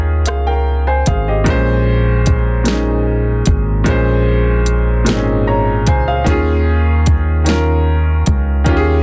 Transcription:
Already playing: D#2 D#3 C#4 F4 G#4
0.26 C#2 G#4 F5, cross-stick, closed hi-hat
0.47 A#4 G5
0.87 C5 G#5
1.06 G#1 G#4 F5, kick, closed hi-hat
1.28 G4 D#5
1.44 A#1 A#2 G#3 C#4, kick, closed hi-hat
1.50 C5
2.26 kick, closed hi-hat
2.64 A#2 G#3 C#4, closed hi-hat
2.68 D#4, snare
3.46 G#1, kick, closed hi-hat
3.84 A#1 A#2 G#3 C#4, kick, closed hi-hat
3.90 C5
4.66 closed hi-hat
5.04 G#1 A#2 G#3 C4, closed hi-hat
5.09 D#4, snare
5.15 C#4
5.47 C#5 A#5
5.87 C#2 C5 G#5, kick, closed hi-hat
6.08 G#4 F5
6.24 D#2 D#3 C#4, kick, closed hi-hat
6.28 F4 G#4
7.06 kick, closed hi-hat
7.44 D#3 C#4 F4, closed hi-hat
7.49 A#4, snare
8.26 C#2, kick, closed hi-hat
8.64 D#2 D#3 C#4 F4, kick, closed hi-hat
8.70 G4
8.77 G#4

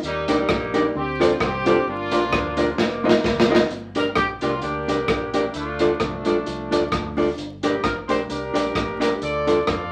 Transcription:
0.03 D#2 G3 A#3 D#4, hi-hat pedal
0.27 C2 G3 A#3 D4 D#4 G4 A#4 D5, closed hi-hat
0.49 A#1, kick, cross-stick
0.73 D4 D#4 G4 A#4 D5, closed hi-hat
0.95 D2 C4 G4, muted hollow-body jazz guitar stroke
1.20 C4 D4 F4 A4 C5 D5, cross-stick, closed hi-hat
1.40 C2 C4 F4 G4 C5, kick, cross-stick
1.65 C4 D4 F4 A4 C5 D5, closed hi-hat
1.86 G1 A#3 D4 F4
2.11 A#1 D4 F4 G4 A#4 D5, closed hi-hat
2.32 D2, kick, cross-stick
2.57 D4 F4 G4 A#4 D5, closed hi-hat
2.78 F1 A#3 D#4, muted hollow-body jazz guitar stroke, snare
3.03 C4 D#4 F4 A#4 D#5
3.09 snare
3.24 D2, kick, snare
3.40 snare
3.49 C4 D#4 F4 A#4 D#5
3.55 snare
3.70 G1, closed hi-hat
3.95 D4 G4 A#4 D5, closed hi-hat
4.15 A#1 G4, kick, cross-stick, closed hi-hat
4.41 C2 D4 F4 G4 A#4 D5, closed hi-hat
4.61 D2 A#3 D4 G4, muted hollow-body jazz guitar stroke, closed hi-hat
4.88 C2 D4 G4 A#4 D5, closed hi-hat
5.08 A#1, kick, cross-stick, closed hi-hat
5.32 D4 G4 A#4 D5, closed hi-hat
5.52 D2 A3 D4 F4, closed hi-hat
5.79 D4 F4 A4 D5, closed hi-hat
5.98 C2 F3 A3 D4, kick, cross-stick, closed hi-hat
6.25 A#1 D4 F4 A4 D5, closed hi-hat
6.46 C2, muted hollow-body jazz guitar stroke, closed hi-hat
6.71 D2 D4 F4 A4 D5, closed hi-hat
6.92 D2, kick, cross-stick, closed hi-hat
7.17 D4 F4 A4 D5, open hi-hat
7.38 G1, closed hi-hat
7.63 D4 G4 A#4 D5, closed hi-hat
7.83 A1 A#4, kick, cross-stick, closed hi-hat
8.08 A#1 D4 G4 A#4 C5 D5, closed hi-hat
8.29 C2 D4 G4 A#4, muted hollow-body jazz guitar stroke, closed hi-hat
8.54 A#1 D4 G4 A#4 D5, closed hi-hat
8.75 A1, kick, cross-stick, closed hi-hat
9.00 D4 G4 A#4 D5, cross-stick, closed hi-hat
9.22 D2 F4 A4 D5, closed hi-hat
9.47 D4 F4 A4 D5, closed hi-hat
9.67 F2 A4 D5 F5, kick, cross-stick, closed hi-hat

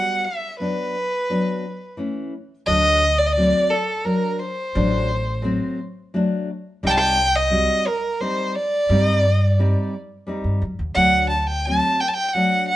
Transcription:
Already playing: G3 B3 F#4 F#5
0.25 E5
0.59 F#3 B3 D4 B4
1.30 F#3 B3 D4
1.97 E3 A3 C#4
2.66 D2 D3 F#3 A3 D#5
3.18 D5
3.26 D#5
3.32 D5
3.37 F#3 A3 C4
3.70 A4
4.05 F#3 D4 A#4
4.39 C5
4.75 A1 F#3 A3 D4
5.42 F#3 A3 C4
6.14 F#3 A3 D4
6.83 C2 G3 C4 D#4 G5
6.90 A5
6.98 G5
7.36 D#5
7.50 G3 C4 F#4
7.87 A#4
8.20 G3 C4 D#4 C5
8.55 D5
8.89 G2 G3 C4 D#4
9.59 G3 C4 D#4
10.27 G3 C4 D#4
10.44 G2
10.62 F#2
10.79 D#2
10.94 D2 F#3 A3 D4 F#5
11.30 A5
11.42 A5
11.47 G5
11.65 F#3 A3 C4 A5
12.00 G5
12.08 A5
12.14 G5
12.28 G5
12.33 F#3 A3 D4 F#5
12.68 F#5

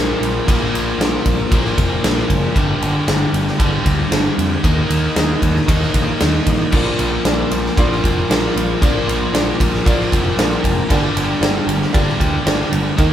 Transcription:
Already playing: A#1 A#2 F3 A#3 D4 F4 D5
0.21 A#1, ride
0.47 A#1 A#2 F3 A#3, kick, ride
0.73 A#1, ride
0.98 A#1, snare, ride
1.26 A#1, kick, ride
1.50 A#1 A#2 F3 A#3, kick, ride
1.65 snare
1.78 F1, kick, ride
2.03 A#1, snare, ride
2.30 F#1, kick, ride
2.54 G1 G2 D3 G3 A#3 F4 G4 D5, kick, ride
2.82 G1, ride
3.08 G1, snare, ride
3.33 G1, ride
3.47 snare
3.59 G1 G2 D3 G3, kick, ride
3.86 D2, kick, ride
4.12 G1, snare, ride
4.38 F2, ride
4.62 D#2 D#3 A#3 D#4 G4 D#5, kick, ride
4.66 D#4
4.89 D#2, ride
5.16 D#2, snare, ride
5.42 D#2, kick, ride
5.56 snare
5.67 D#2 D#3 A#3 D#4, kick, ride
5.82 snare
5.94 A#1, kick, ride
6.20 D#2, snare, ride
6.46 A1, kick, ride
6.71 A#1 A#2 F3 A#3 D4 F4 A#4 D5, kick, crash
6.75 A#3
6.99 A#1, ride
7.25 A#1 D4 F4 A#4 D5, snare, ride
7.51 A#1, ride
7.66 snare
7.77 A#1 A#2 F3 A#3 D4 F4 A#4 D5, kick, ride
7.92 snare
8.04 F1, kick, ride
8.29 A#1 D4 F4 A#4 D5, snare, ride
8.56 A#1, ride
8.81 A#1 A#2 F3 A#3 D4 F4 A#4 D5, kick, ride
9.07 A#1, ride
9.33 A#1 D4 F4 A#4 D5, snare, ride
9.60 A#1, kick, ride
9.74 snare
9.85 A#1 A#2 F3 A#3 D4 F4 A#4 D5, kick, ride
10.01 snare
10.12 F1, kick, ride
10.37 A#1 D4 F4 A#4 D5, snare, ride
10.64 F1, kick, ride
10.88 G1 G2 D3 G3 A#3 F4 G4 A#4 D5, kick, ride
11.16 G1, ride
11.41 G1 F4 G4 A#4 D5, snare, ride
11.67 G1, ride
11.82 snare
11.92 G1 G2 D3 F4 G4 A#4 D5, kick, ride
11.97 G3
12.08 snare
12.20 D2, kick, ride
12.46 G1 F4 G4 A#4 D5, snare, ride
12.72 G1, ride
12.97 D#2 D#3 A#3 D#4 G4 A#4 D#5, kick, ride

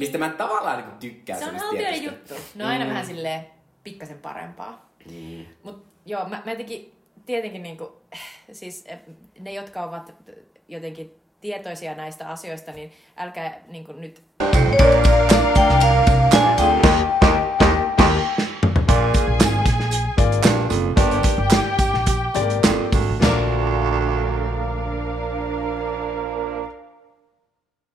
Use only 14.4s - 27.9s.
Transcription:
Already playing: D#4 C5 D5 G5
14.53 C2 F2, kick, ride, tambourine
14.67 A1
14.73 C#5
14.79 A#1 A#2 A#3 D4 F4 A#4 D5 F5, kick, ride, tambourine
14.92 ride
15.04 kick, ride, tambourine
15.30 A#3 D4 F4 D5, snare, clap, ride, tambourine
15.55 D2 G5, kick, ride, tambourine
15.69 C2, snare
15.80 A#3 A#4 F5, ride, tambourine
16.07 C2, kick, ride, tambourine
16.32 A#1 G2 A#3 D4 D5 G#5, snare, clap, ride, tambourine
16.46 D4 F4
16.58 D2 F2 F4 G#4 G5, ride, tambourine
16.72 G4 A#4
16.82 D#2 A#3 D#4 G4 A#4 D#5, kick, snare, crash
17.21 D#2 A#3 D#4 G4 A#4 D#5, kick, snare
17.59 D#2 A#3 D#4 G4 A#4 D#5, kick, snare
17.97 D#2 A#3 D#4 G4 A#4 D#5, kick, snare, crash
18.38 snare
18.63 mid tom
18.76 floor tom
18.87 A#1 A#2 A#3 F4 G#4 D5 G#5, kick, closed hi-hat
19.14 kick, closed hi-hat, tambourine
19.27 A#1
19.40 G#1, snare, clap, closed hi-hat, tambourine
19.66 A#1, kick, snare, closed hi-hat, tambourine
19.80 snare
19.91 closed hi-hat, tambourine
20.17 G#1 A#3 F4 D5, kick, closed hi-hat, tambourine
20.32 closed hi-hat
20.43 A#1 G2, snare, clap, closed hi-hat, tambourine
20.69 F#1 F2, closed hi-hat, tambourine
20.96 G1 G2 A#3 G4 D5 G5, kick, closed hi-hat, tambourine
21.11 closed hi-hat
21.23 kick, closed hi-hat, tambourine
21.38 G1
21.51 snare, clap, closed hi-hat, tambourine
21.79 G#1, kick, closed hi-hat, tambourine
21.93 A#1, snare
22.06 kick, closed hi-hat, tambourine
22.34 G#1 G#3 G4 D5, closed hi-hat, tambourine
22.41 A#3
22.50 closed hi-hat
22.63 G1 F2, snare, clap, closed hi-hat, tambourine
22.92 G#1 D2, kick, open hi-hat, tambourine
23.09 A1
23.20 D2 F3 A#3 D4 F4 A#4 F5, snare, floor tom, china, tambourine
23.24 A#1 D5

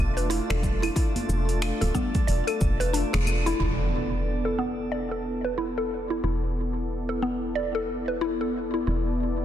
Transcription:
Already playing: E1 A3 D4 F4 A4 D5
0.17 B4, open hi-hat, shaker
0.30 E4, open hi-hat, shaker
0.50 E1 A4, finger snap, open hi-hat
0.62 kick, high conga, low conga, shaker
0.82 E4, open hi-hat, high bongo, claves, shaker
0.96 E4, kick, open hi-hat, shaker
1.16 open hi-hat, high conga, shaker
1.29 E1, high bongo, shaker
1.49 open hi-hat, shaker
1.62 finger snap, open hi-hat, claves, shaker
1.81 D1 A4, open hi-hat, high conga, shaker
1.95 B3, kick, low conga, shaker
2.14 kick, open hi-hat, high bongo, high conga, low conga, shaker
2.27 E1 D5, open hi-hat, shaker
2.47 A4, open hi-hat, claves, shaker
2.61 E1, kick, high conga, shaker
2.80 B4, open hi-hat, shaker
2.93 D4, open hi-hat, shaker
3.13 E1 G#4, finger snap, open hi-hat, shaker
3.27 high conga, claves, shaker
3.46 E4, open hi-hat, high bongo, shaker
3.60 E1 B3 E4, impact, shaker
3.80 shaker
3.93 shaker
4.13 shaker
4.26 E4, shaker
4.45 A4, shaker
4.59 B3, shaker
4.79 shaker
4.92 D5, shaker
5.11 A4
5.25 shaker
5.44 B4
5.58 E4
5.78 A4 D5
5.91 shaker
6.10 E4
6.24 E1 E4
6.57 shaker
6.77 shaker
6.90 shaker
7.09 A4
7.22 B3, shaker
7.43 shaker
7.55 D5
7.75 A4
7.89 shaker
8.08 B4
8.21 E4
8.41 A4
8.55 shaker
8.74 E4
8.87 E1 E4
9.21 shaker
9.40 shaker

